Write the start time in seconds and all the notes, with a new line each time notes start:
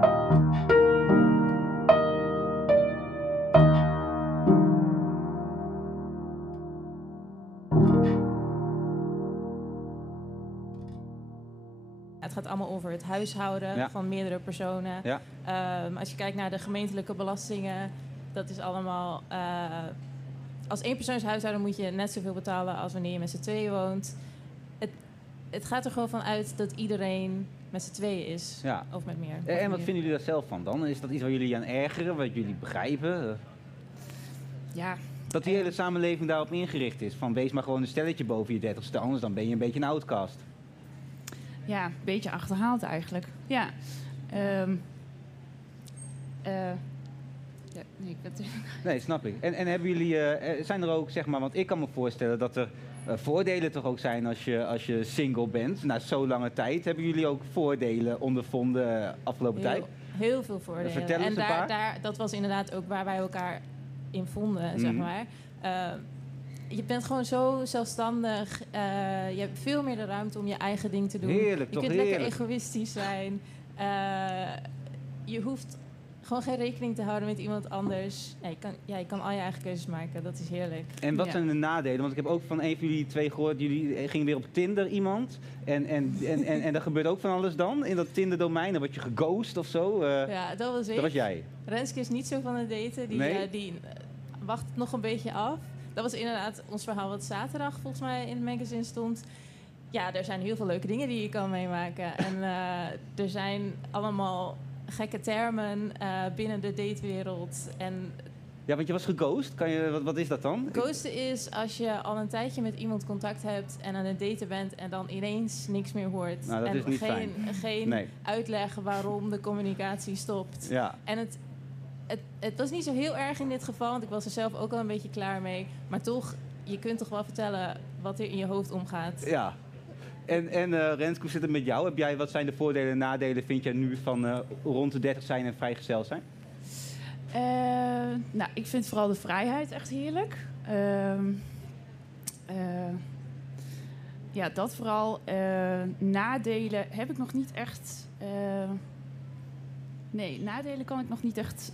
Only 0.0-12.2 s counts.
Already playing: D#2 D#3 G3 F5 G5 A#5
0.03 D#5
0.30 D#2
0.69 A#4
1.09 G3 A#3 D#4
1.89 D#5
2.69 D5
3.54 D#2 D#5
4.47 F3 G3 D#4
7.71 D#2
7.76 A#2
7.80 G3
7.85 D#4
7.89 F4
7.93 A#4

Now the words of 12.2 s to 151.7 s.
Het gaat allemaal over het huishouden Ja. van meerdere personen. Ja. Ehm, als je kijkt naar de gemeentelijke belastingen, dat is allemaal eh, als eenpersoonshuishouden moet je net zoveel betalen als wanneer je met z'n tweeën woont. Het, het gaat er gewoon van uit dat iedereen met z'n tweeën is. Ja. Of met meer. En, Of en wat meer. vinden jullie daar zelf van dan? Is dat iets waar jullie aan ergeren, wat jullie begrijpen? Ja, Dat die hele samenleving daarop ingericht is. Van wees maar gewoon een stelletje boven je dertigste, anders dan ben je een beetje een outcast. ja, een beetje achterhaald eigenlijk. Ja. Ehm eh, ja nee, ik ben Nee, snap ik. En, en hebben jullie, eh, zijn er ook, zeg maar, want ik kan me voorstellen dat er eh, voordelen toch ook zijn als je, als je single bent, na zo lange tijd. Hebben jullie ook voordelen ondervonden afgelopen tijd? Heel, veel voordelen. Vertel eens en een daar, paar. daar, dat was inderdaad ook waar wij elkaar in vonden, zeg Mhm. maar. Eh, je bent gewoon zo zelfstandig. eh, je hebt veel meer de ruimte om je eigen ding te doen. Heerlijk, je kunt lekker Heerlijk. egoïstisch zijn. Eh, je hoeft gewoon geen rekening te houden met iemand anders. Ja, je, kan, ja, je kan al je eigen keuzes maken. Dat is heerlijk. En wat Ja. zijn de nadelen? Want ik heb ook van een van jullie twee gehoord, jullie gingen weer op Tinder iemand. En, en, en, en, en er gebeurt ook van alles dan in dat Tinder-domein. Dan word je geghost of zo. eh. Ja, dat was ik. Dat was jij. Renske is niet zo van het daten. Die, Nee? eh, die eh, wacht nog een beetje af. Dat was inderdaad ons verhaal wat zaterdag volgens mij in het magazine stond. Ja, er zijn heel veel leuke dingen die je kan meemaken. En eh, er zijn allemaal gekke termen eh, binnen de datewereld. En Ja, want je was geghost. Kan je, wat, wat is dat dan? ghosten is als je al een tijdje met iemand contact hebt en aan het daten bent en dan ineens niks meer hoort. Nou, dat en is niet geen, fijn. geen Nee. uitleg waarom de communicatie stopt. Ja. En het, het, het was niet zo heel erg in dit geval, want ik was er zelf ook al een beetje klaar mee. Maar toch, je kunt toch wel vertellen wat er in je hoofd omgaat. Ja. En, en eh hoe zit het met jou? Heb jij, wat zijn de voordelen en nadelen, vind jij nu van eh, rond de 30 zijn en vrijgezel zijn? Eh, nou, ik vind vooral de vrijheid echt heerlijk. Ehm, eh, ja, dat vooral. Nadelen heb ik nog niet echt. Nee, nadelen kan ik nog niet echt.